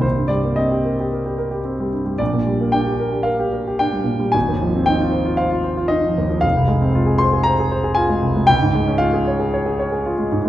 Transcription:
\new Staff \with { instrumentName = "Grand piano" } { \time 4/4 \key f \dorian \tempo 4 = 115 << { c''8 d''8 ees''2~ ees''8 r8 | d''4 g''4 f''4 g''4 | aes''4 g''4 f''4 ees''4 | \key f \minor f''4. c'''8 bes''4 aes''4 |
g''4 f''2~ f''8 r8 | } \\ { c,16 g,16 g16 bes16 c'16 g'16 bes'16 g'16 bes'16 g'16 bes'16 g'16 c'16 g16 g,16 g16 | bes,,16 bes,16 g16 bes16 d'16 g'16 bes'16 g'16 bes'16 g'16 bes'16 g'16 d'16 g16 bes,16 g16 | aes,,16 ees,16 f16 c'16 ees'16 f'16 c''16 f'16 c''16 f'16 c''16 f'16 ees'16 f16 ees,16 f16 | f,,16 c,16 aes16 c'16 f'16 aes'16 c''16 aes'16 c''16 aes'16 c''16 aes'16 f'16 aes16 c,16 aes16 |
des,16 aes,16 aes16 des'16 f'16 aes'16 des''16 aes'16 des''16 aes'16 des''16 aes'16 f'16 aes16 aes,16 aes16 | } >> }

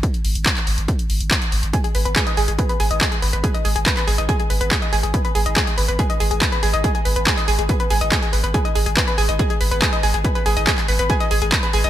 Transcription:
<<
  \new Staff \with { instrumentName = "Synth arpeggio sound" } { \time 4/4 \key gis \minor \tempo 4 = 141 r1 | gis'16 gis'16 b'16 b'16 gis'16 dis''16 gis'16 gis'16 b'16 b'16 gis'16 dis''16 gis'16 gis'16 b'16 b'16 | gis'16 dis''16 gis'16 gis'16 b'16 b'16 gis'16 dis''16 gis'16 gis'16 b'16 b'16 gis'16 dis''16 gis'16 gis'16 | b'16 b'16 gis'16 dis''16 gis'16 gis'16 b'16 b'16 gis'16 dis''16 gis'16 gis'16 b'16 b'16 gis'16 dis''16 |
gis'16 gis'16 b'16 b'16 gis'16 dis''16 gis'16 gis'16 b'16 b'16 gis'16 dis''16 gis'16 gis'16 b'16 b'16 | gis'16 dis''16 gis'16 gis'16 b'16 b'16 gis'16 dis''16 gis'16 gis'16 b'16 b'16 gis'16 dis''16 gis'16 gis'16 | b'16 b'16 gis'16 dis''16 gis'16 gis'16 b'16 b'16 gis'16 dis''16 gis'16 gis'16 b'16 b'16 gis'16 dis''16 | }
  \new Staff \with { instrumentName = "Sub bass" } { \clef bass \time 4/4 \key gis \minor r8 gis,,16 gis,,16 r8 gis,,16 gis,,16 r8 gis,,16 gis,,16 r8 gis,,16 gis,,16 | r8 gis,,16 gis,,16 r8 gis,,16 gis,,16 r8 gis,,16 gis,,16 r8 gis,,16 gis,,16 | r8 gis,,16 gis,,16 r8 gis,,16 gis,,16 r8 gis,,16 gis,,16 r8 gis,,16 gis,,16 | r8 gis,,16 gis,,16 r8 gis,,16 gis,,16 r8 gis,,16 gis,,16 r8 gis,,16 gis,,16 |
r8 gis,,16 gis,,16 r8 gis,,16 gis,,16 r8 gis,,16 gis,,16 r8 gis,,16 gis,,16 | r8 gis,,16 gis,,16 r8 gis,,16 gis,,16 r8 gis,,16 gis,,16 r8 gis,,16 gis,,16 | r8 gis,,16 gis,,16 r8 gis,,16 gis,,16 r8 gis,,16 gis,,16 r8 gis,,16 gis,,16 | }
  \new DrumStaff \with { instrumentName = "Drums" } \drummode { \time 4/4 <hh bd>16 hh16 hho16 hh16 <hc hh bd>16 <hc hh>16 hho16 hh16 <hh bd>16 hh16 hho16 hh16 <hc hh bd>16 hh16 hho16 hh16 | <hh bd>16 hh16 hho16 hh16 <hc hh bd>16 hh16 hho16 hh16 <hh bd>16 hh16 hho16 hh16 <hc hh bd>16 hh16 hho16 hh16 | <hh bd>16 hh16 hho16 hh16 <hc hh bd>16 <hc hh>16 hho16 hh16 <hh bd>16 hh16 hho16 hh16 <hc hh bd>16 hh16 hho16 hh16 | <hh bd>16 hh16 hho16 hh16 <hc hh bd>16 hh16 hho16 hh16 <hh bd>16 hh16 hho16 hh16 <hc hh bd>16 hh16 hho16 hh16 |
<hh bd>16 hh16 hho16 hh16 <hc hh bd>16 <hc hh>16 hho16 hh16 <hh bd>16 hh16 hho16 hh16 <hc hh bd>16 hh16 hho16 hh16 | <hh bd>16 hh16 hho16 hh16 <hc hh bd>16 hh16 hho16 hh16 <hh bd>16 hh16 hho16 hh16 <hc hh bd>16 hh16 hho16 hh16 | <hh bd>16 hh16 hho16 hh16 <hc hh bd>16 <hc hh>16 hho16 hh16 <hh bd>16 hh16 hho16 hh16 <hc hh bd>16 hh16 hho16 hh16 | }
>>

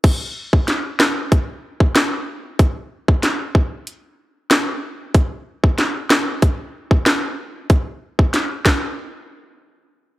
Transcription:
\new DrumStaff \with { instrumentName = "Drums" } \drummode { \time 4/4 \tempo 4 = 94 <cymc hh bd>8. bd16 <hh sn>8 <ss sn>8 <hh bd>8. bd16 <hh ss sn>4 | <hh bd>8. bd16 <hh sn>8 bd8 hh4 <hh ss sn>4 | <hh bd>8. bd16 <hh sn>8 <ss sn>8 <hh bd>8. bd16 <hh ss sn>4 | <hh bd>8. bd16 <hh sn>8 <bd ss sn>8 r4 r4 | }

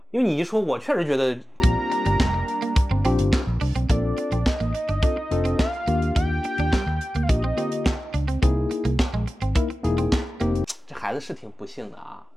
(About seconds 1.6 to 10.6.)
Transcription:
<<
  \new Staff \with { instrumentName = "Analog synth lead" } { \time 4/4 \key bes \major \tempo 4 = 106 bes''2. r4 | d''4 ees''2 f''4 | g''4.~ g''16. f''32 ees''4. r8 | r1 | }
  \new Staff \with { instrumentName = "Tine electric piano" } { \time 4/4 \key bes \major <c' d' f' g'>4 r4. <c' d' f' g'>8 r4 | <c' d' f' a'>4 r4 <c' d' f' a'>8 <c' d' f' a'>8 r8 <bes d' f' g'>8~ | <bes d' f' g'>4 r4 <bes d' f' g'>8 <d bes f' g'>8 r4 | <bes dis' e' gis'>4 r4 <bes dis' e' bes'>8 <bes dis' e' gis'>8 r8 <bes c' ees' g'>8 | }
  \new Staff \with { instrumentName = "Clean electric guitar" } { \time 4/4 \key bes \major bes16 r8 g16 g16 r8 bes16 r16 c'16 c'16 r8. d'16 c'16 | bes16 r8 c'16 r16 bes16 r16 d'16 d'16 r8 c'16 r8 bes16 r16 | ees'16 r8 d'16 g16 r8 bes16 r16 c'16 c'16 r8. d'16 c'16 | c'16 r8 bes16 r16 gis16 r16 c'16 e'16 r8 c'16 r8 bes16 r16 | }
  \new Staff \with { instrumentName = "Analog synth pad" } { \time 4/4 \key bes \major <g bes d'>1 | r1 | r1 | r1 | }
  \new Staff \with { instrumentName = "Fingered electric bass" } { \clef bass \time 4/4 \key bes \major bes,,16 r8 g,,16 f,,8 r8. g,,16 bes,,16 g,,16 r16 bes,,16 c,16 ces,16 | bes,,8 r16 bes,,16 r16 a,,16 r16 g,,16 r8 f,,8 r8 ees,8 | ees,8 r16 ees,16 r16 ees,16 r16 d,16 bes,,8 r4 des,8 | c,8 r16 c,16 r16 bes,,16 r16 gis,,16 r8 e,,8 r8 f,,8 | }
  \new DrumStaff \with { instrumentName = "Drums" } \drummode { \time 4/4 <hh bd>8 hh16 hh16 <hc bd sn>8 hh16 hh16 <hh bd>8 hh16 hh16 <hc bd sn>8 hho16 hh16 | <hh bd>8 hh16 hh16 <hc bd sn>16 hh16 hh16 hh16 <hh bd>8 hh16 hh16 <hc bd sn>16 hh16 hh16 hh16 | <hh bd>8 hh16 hh16 <hc bd sn>8 hh16 hh16 <hh bd>8 hh16 hh16 <hc bd sn>8 hh16 hh16 | <hh bd>8 hh16 hh16 <hc bd sn>8 hh16 hh16 <hh bd>16 hh16 hh16 hh16 <hc bd sn>8 hh16 hh16 | }
>>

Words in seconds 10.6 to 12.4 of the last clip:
这孩子是挺不幸的啊。